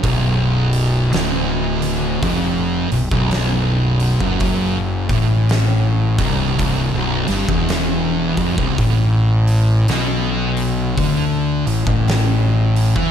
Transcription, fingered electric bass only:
X:1
M:4/4
L:1/16
Q:"Swing" 1/4=55
K:Bm
V:1 name="Fingered electric bass" clef=bass
B,,,,4 D,,,4 ^E,,,2 B,,,, B,,,,4 F,,,- | F,,,2 A,,,4 =C,,,2 C,,, B,,,, G,,, E,,,3 ^E,,, C,,, | A,,,4 B,,,4 D,,2 A,,, A,,,4 E,, |]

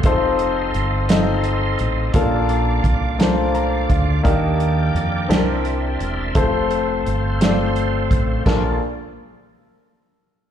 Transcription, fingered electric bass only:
X:1
M:6/8
L:1/8
Q:3/8=57
K:Bb
V:1 name="Fingered electric bass" clef=bass
F,,,2 G,,,3 A,,, | B,,,2 C,,3 D,, | E,,2 F,, C,,2 =E,,, | F,,,2 G,,,3 A,,, |
B,,, z4 z |]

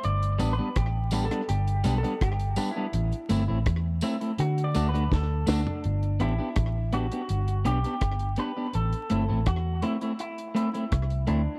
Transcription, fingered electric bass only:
X:1
M:4/4
L:1/16
Q:1/4=83
K:G
V:1 name="Fingered electric bass" clef=bass
G,,,2 A,,, z A,,,3 z G,,,2 B,,, z G,,,2 z2 | A,,, z G,,, A,,, E,,2 z2 D,2 D,,2 D,,2 D,, z | G,,,2 A,,, z A,,,3 z G,,,2 B,,, z G,,,2 z2 | A,,, z G,,, A,,, E,,2 z6 C,,2 D,, z |]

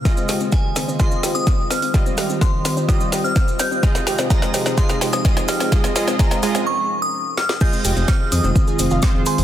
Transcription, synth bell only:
X:1
M:4/4
L:1/16
Q:1/4=127
K:Fm
V:1 name="Synth bell"
z4 a4 c'3 e'3 f'2 | z4 c'4 e'3 f'3 g'2 | z4 b4 c'3 e'3 f'2 | z4 b4 d'3 e'3 f'2 |
g'4 f'2 e'8 c'2 |]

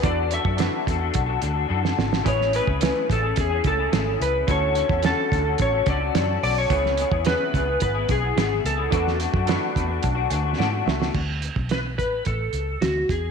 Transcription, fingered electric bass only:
X:1
M:4/4
L:1/16
Q:1/4=108
K:Dlyd
V:1 name="Fingered electric bass" clef=bass
E,,3 F,,2 z E,,2 B,,,2 D,,2 F,,2 G,,,2 | A,,,3 C,,2 z A,,,2 E,,2 C,,2 G,,,2 C,,2 | D,,3 E,,2 z D,,2 A,,,2 C,,2 F,,2 B,,,2 | C,,3 E,,2 z C,,2 G,,,2 B,,,2 G,,,2 C,,2 |
E,,3 F,,2 z E,,2 B,,,2 D,,2 G,,2 C,,2 | D,,3 B,,,3 A,,,2 A,,,2 C,,2 D,,2 E,,2 |]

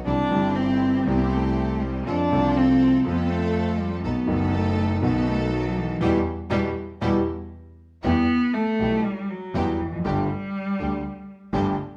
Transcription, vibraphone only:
X:1
M:4/4
L:1/8
Q:1/4=121
K:Em
V:1 name="Vibraphone"
z8 | z8 | z8 | [EGB] z [EGB] z [EGB] z3 |
z8 | z8 |]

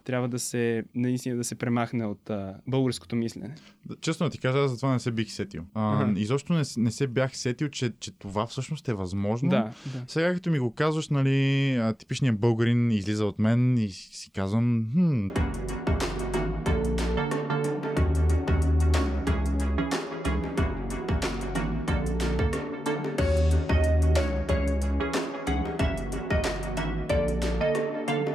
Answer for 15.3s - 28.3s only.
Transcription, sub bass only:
X:1
M:4/4
L:1/16
Q:"Swing 16ths" 1/4=92
K:Ebphr
V:1 name="Sub bass" clef=bass
G,,,3 G,,,3 A,,,2 B,,,4 z4 | E,,3 E,,3 D,,2 D,,4 z2 D,, z | G,,,3 G,,,3 A,,,2 B,,,4 z4 | E,,3 E,,3 D,,2 D,,4 z2 D,, z |
G,,,3 G,,,3 A,,,2 B,,,4 z4 |]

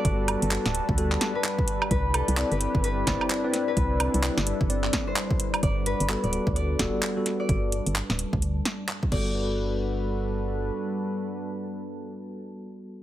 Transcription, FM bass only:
X:1
M:4/4
L:1/16
Q:"Swing 16ths" 1/4=129
K:G
V:1 name="FM bass" clef=bass
G,,,3 G,,, z D,,, z D,,3 z6 | C,,3 C,, z G,,, z G,,,3 G,,, z4 z | C,,3 C,, z G,,, z G,,,3 z6 | G,,,3 G,,, z D,,, z D,,3 D,,, z4 z |
G,,,3 G,,, z D,,, z D,,3 z4 G,,,2- | G,,,12 z4 | z16 |]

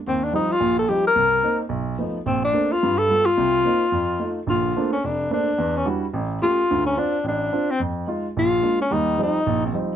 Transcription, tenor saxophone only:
X:1
M:4/4
L:1/8
Q:"Swing" 1/4=217
K:Bb
V:1 name="Tenor saxophone"
C D E F2 A G B- | B3 z4 z | C D2 F2 A2 F- | F6- F z |
F3 _D =D2 D2- | D _D z4 ^E2- | ^E _D =D2 D3 C | z4 F3 _D |
E2 E3 C z2 |]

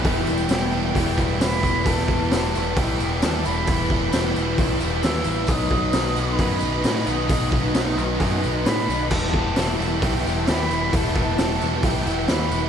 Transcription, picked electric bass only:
X:1
M:4/4
L:1/8
Q:1/4=133
K:Em
V:1 name="Picked electric bass" clef=bass
E,,, E,,, E,,,2 E,,, E,,, E,,, E,,, | E,,,2 E,,, E,,, B,,, E,,, ^D,, E,,, | E,,,2 E,,, E,,, B,,, E,,, ^D,, A,,, | B,,,2 B,,, B,,, F,, B,,, A,, B,,, |
B,,,2 B,,, B,,, F,, B,,, A,, B,,, | E,,,2 E,,, E,,, B,,, E,,, ^D,, E,,, | E,,,2 E,,, E,,, B,,, E,,, ^D,, E,,, |]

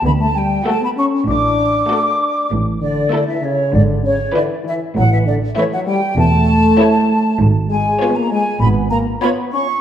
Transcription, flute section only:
X:1
M:4/4
L:1/16
Q:1/4=98
K:Amix
V:1 name="Flute section"
b a g2 a b c'2 d'8 | z2 d3 e c2 d2 c2 d2 e2 | f e d2 e f g2 a8 | [K:C#mix] z2 g3 a g2 b2 a2 b2 c'2 |]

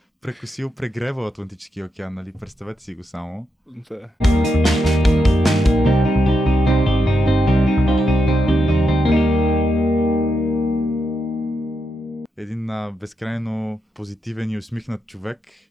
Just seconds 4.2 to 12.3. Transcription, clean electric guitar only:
X:1
M:4/4
L:1/16
Q:1/4=149
K:Eb
V:1 name="Clean electric guitar"
[B,EG]2 E2 F G E2 B,2 G2 E2 B,2 | G,2 E2 G2 E2 C2 G2 E2 C2 | G,2 E2 F G E2 C2 G2 E2 C2 | [B,EG]16- |
[B,EG]16 |]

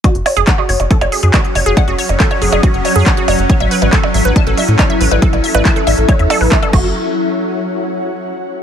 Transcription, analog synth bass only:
X:1
M:4/4
L:1/16
Q:1/4=139
K:F#m
V:1 name="Analog synth bass" clef=bass
z F,,, z F,,, z2 F,,, F,,, z F,,, z F,, z2 F,,, F,,, | z F,,, z F,,, z2 F,,, F,,, z F,,, z F,, z2 F,,, F,,, | z A,,, z A,,, z2 A,,, A,,, z A,,, z A,, z2 A,,, A,,, | z A,,, z A,,, z2 A,,, A,,, z E,, z A,,, z2 F,,,2 |
z16 |]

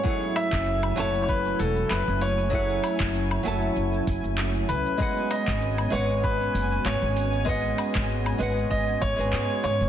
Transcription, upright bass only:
X:1
M:4/4
L:1/16
Q:"Swing 16ths" 1/4=97
K:F#dor
V:1 name="Upright bass" clef=bass
z3 F,,,3 F,,,4 E,,, z F,,, F,,,3- | F,,,2 z F,,,3 F,,, z F,,, z F,,, F,,,3 C,, z | z3 G,,,3 G,,,4 F,,, z G,,, G,,,3- | G,,,2 z G,,,3 G,,, z G,,, z G,,, G,,, G,, z G,, F,,, |]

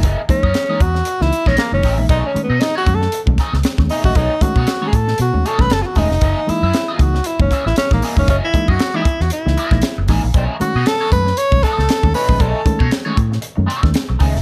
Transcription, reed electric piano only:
X:1
M:4/4
L:1/16
Q:"Swing 16ths" 1/4=116
K:B
V:1 name="Reed electric piano"
z2 [E,G,A,D] [A,D] z [E,G,A,D] z3 [E,G,A,D] z [E,G,A,D] z [E,G,A,D] z [E,G,A,D] | z [=A,C] [D,G,A,C] z B,, z [D,G,A,C] [A,C] z [D,G,A,C] z B,, z [D,G,A,C] B,, [D,G,A,C] | z2 [D,G,=A,C] [A,C] z [D,G,A,C] z B,, z [D,G,A,C] B,, [D,G,A,C] B,, z [D,G,A,C] [A,C] | z [A,D] [E,G,A,D] z3 [E,G,A,D] [A,D] z [E,G,A,D] z3 [E,G,A,D] z [E,G,A,D] |
z2 [E,G,A,D] [A,D] z [E,G,A,D] z3 [E,G,A,D] z [E,G,A,D] z2 [E,G,A,D] [A,D] | z [=A,C] [D,G,A,C] z B,, z [D,G,A,C] [A,C] z [D,G,A,C] z B,, z [D,G,A,C] B,, [D,G,A,C] | B,, z [D,G,=A,C] z2 [D,G,A,C] z B,, z [D,G,A,C] B,, [D,G,A,C] [A,C] B,, [D,G,A,C] z |]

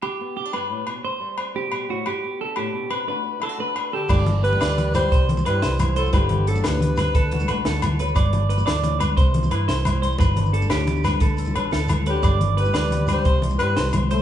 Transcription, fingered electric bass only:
X:1
M:12/8
L:1/8
Q:3/8=118
K:G
V:1 name="Fingered electric bass" clef=bass
z12 | z12 | G,,,3 D,,3 C,,2 G,, C,,3 | G,,,3 D,,3 D,,2 A,,, D,,3 |
G,,,3 D,,3 C,,2 G,, C,,3 | G,,,3 D,,3 D,,2 A,,, D,,3 | G,,,3 D,,3 C,,2 G,, C,,3 |]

